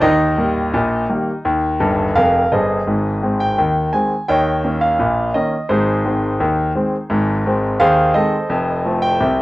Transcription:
0.01 D#2 D#3 D#4 D#5
0.37 D#3 G3 A#3
0.74 A#1 A#2
1.09 D#3 G3 A#3
1.45 D#2 D#3
1.80 G1 G2
2.15 F1 F2 A#4 F5
2.52 G1 G2 G#4 C5 D#5
2.87 G#1 G#2
3.23 D#3 G#3 C4
3.40 G5
3.58 D#2 D#3
3.93 D#3 G#3 C4 G#5
4.28 D#2 D#3 C#5 D#5 G5
4.64 D#3 A#3 C#4
4.81 F5
4.99 A#1 A#2
5.34 D#3 A#3 C#4 D#5
5.69 G#1 G#2 D#4 G#4 C5
6.05 D#3 G#3 C4
6.40 D#2 D#3
6.75 D#3 G#3 C4
7.10 G#1 G#2
7.46 D#3 G#3 C4
7.80 D#2 D#3 G#4 C5 F5
8.14 D#3 G#3 C4 A4 C5 D#5
8.49 F1 F2
8.85 F3 A3 C4
9.02 G5
9.20 C2 C3

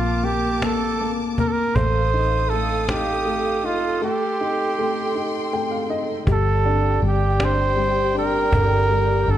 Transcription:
Already playing: A#1 A#3 F4 A5 D6
0.23 A#3 G4
0.62 A#3 A4, cajon slap
1.00 A#3, cajon slap
1.38 A#3 A#4, cajon bass
1.48 A4
1.52 A#4
1.75 A1 A3 A4 C5 F5 D#6, cajon bass
2.14 D#4
2.49 A3 A4
2.89 D#4 G4, cajon slap
3.26 A3, cajon slap
3.64 D#4 F4, cajon slap
4.02 A3 G4 G5 C6
4.41 D#4
4.79 A3
5.15 D#4
5.53 A3 G5
5.71 F5
5.90 D#4 D#5
6.26 G1 G3 G4 D5 G5, cajon bass
6.33 A4
6.65 D4
7.02 G1 G3, cajon slap
7.08 G4
7.40 D4, cajon slap
7.44 C5
7.76 G3
8.14 D4, cajon slap
8.19 A#4
8.52 G1 D3, cajon bass
8.90 G3
9.28 G1 D4 A4

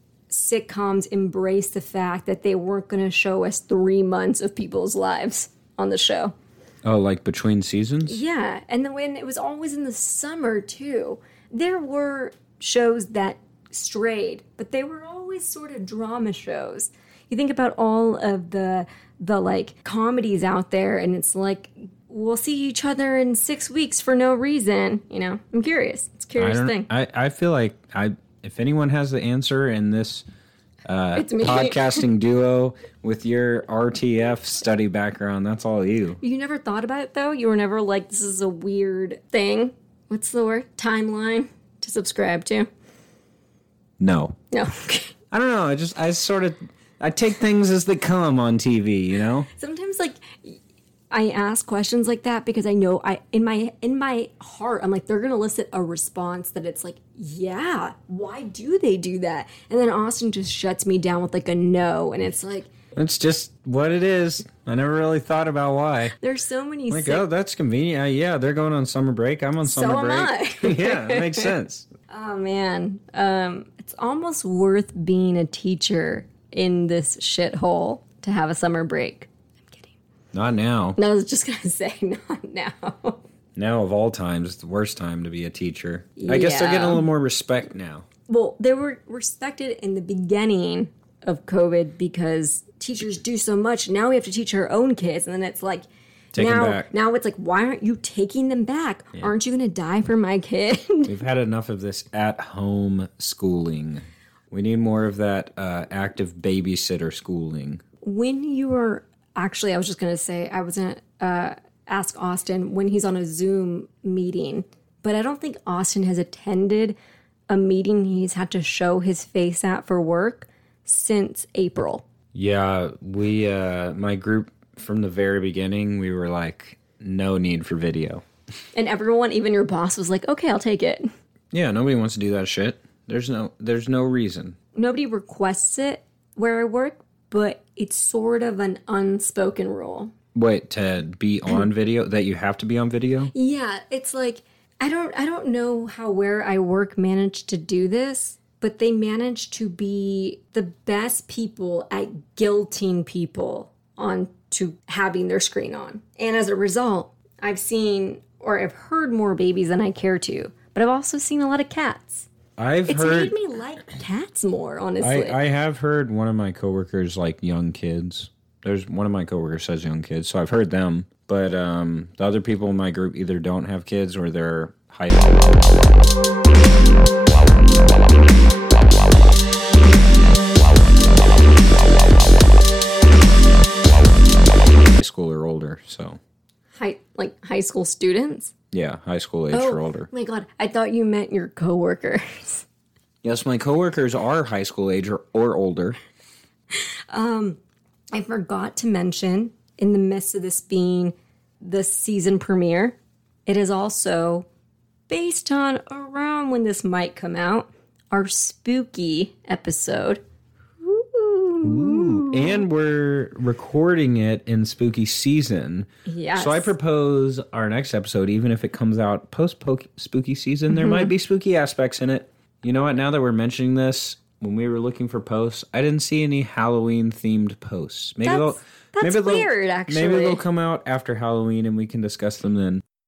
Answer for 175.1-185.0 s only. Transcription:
Already playing: G3 G4 A#4 C5
175.12 F1
175.21 closed hi-hat
175.42 closed hi-hat
175.53 kick
175.62 open hi-hat
175.83 G1, kick, closed hi-hat
176.04 closed hi-hat
176.07 closed hi-hat
176.10 closed hi-hat
176.24 closed hi-hat
176.45 D2, closed hi-hat
176.56 snare
176.65 F1, snare, closed hi-hat
176.86 closed hi-hat
177.06 closed hi-hat
177.27 D2, kick, open hi-hat
177.47 F1, kick, closed hi-hat
177.68 closed hi-hat
177.72 closed hi-hat
177.75 closed hi-hat
177.88 G1, closed hi-hat
178.09 D2, closed hi-hat
178.30 A1, snare, closed hi-hat
178.50 closed hi-hat
178.71 A1, closed hi-hat
178.82 kick
178.91 G1, open hi-hat
179.12 G1 D5, kick, closed hi-hat, ride
179.32 closed hi-hat
179.36 closed hi-hat
179.39 closed hi-hat
179.53 closed hi-hat, ride
179.73 D2, closed hi-hat
179.85 snare
179.94 F1, snare, closed hi-hat, ride
180.14 closed hi-hat
180.35 closed hi-hat, ride
180.56 D2, kick, open hi-hat
180.76 F1, kick, closed hi-hat, ride
180.97 closed hi-hat
181.00 closed hi-hat
181.04 closed hi-hat
181.17 G1, closed hi-hat, ride
181.38 D2, closed hi-hat
181.58 F1, snare, closed hi-hat, ride
181.70 F1
181.79 closed hi-hat
181.99 closed hi-hat, ride
182.11 kick
182.20 open hi-hat
182.41 G1, kick, closed hi-hat, ride
182.61 closed hi-hat
182.65 closed hi-hat
182.68 closed hi-hat
182.82 closed hi-hat, ride
183.02 D2, closed hi-hat
183.13 snare
183.23 F1, snare, closed hi-hat, ride
183.43 closed hi-hat
183.64 closed hi-hat, ride
183.84 D2, kick, open hi-hat
184.05 F1, kick, closed hi-hat, ride
184.25 closed hi-hat
184.29 closed hi-hat
184.32 closed hi-hat
184.46 G1, closed hi-hat, ride
184.67 D2, closed hi-hat
184.87 A1, snare, closed hi-hat, ride

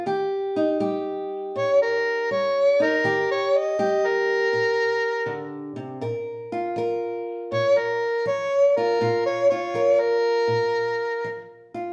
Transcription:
0.06 D#3 G4
0.56 D#4
0.80 G3 G4
1.55 A#2 C#5
1.82 A#4
2.31 G3 C#5
2.80 D#4 A#4
3.04 D#3 G4
3.31 C#5
3.57 D#5
3.79 G3 G4
4.07 A#4
4.53 A#2
5.26 D3
5.76 C3
6.01 A#2 A#4
6.52 F4
6.76 F3 A#4
7.52 A#2 C#5
7.78 A#4
8.26 F3 C#5
8.76 F4 A#4
9.01 A#2 F4
9.26 C#5
9.50 F4 C#5
9.74 F3 A#4
10.00 A#4
10.47 A#2
11.24 F3
11.74 F4

